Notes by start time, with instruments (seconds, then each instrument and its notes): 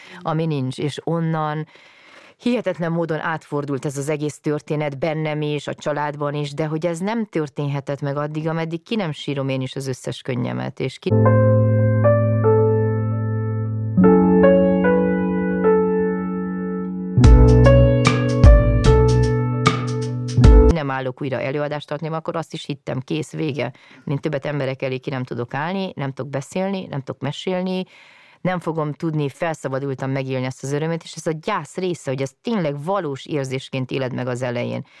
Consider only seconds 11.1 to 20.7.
Already playing: tine electric piano A2 A3 C4 G4 C5, felt piano A4
11.25 felt piano C5
12.04 felt piano D5
12.44 felt piano A4
13.97 tine electric piano F#3 C#4
14.04 tine electric piano E4, felt piano A4
14.08 tine electric piano A4 G#5
14.43 felt piano C#5
14.84 felt piano B4
15.64 felt piano A4
17.17 tine electric piano B2 B3
17.24 upright bass B1, tine electric piano D4, felt piano A4, kick, closed hi-hat, shaker
17.28 tine electric piano A4 B4
17.48 shaker
17.64 felt piano C#5, shaker
18.05 cross-stick, closed hi-hat, shaker
18.29 shaker
18.44 upright bass A1, felt piano D5, kick, shaker
18.84 upright bass B1, felt piano A4, closed hi-hat, shaker
19.08 shaker
19.23 shaker
19.66 cross-stick, closed hi-hat, shaker
19.87 shaker
20.02 shaker
20.28 shaker
20.37 tine electric piano B2 B3
20.44 upright bass B1, tine electric piano D4, felt piano A4, kick, closed hi-hat, shaker
20.48 tine electric piano A4 B4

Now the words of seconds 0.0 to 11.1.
ami nincs. És onnan hihetetlen módon átfordult ez az egész történet bennem is, a családban is, de hogy ez nem történhetett meg addig, ameddig ki nem sírom én is az összes könnyemet, és ki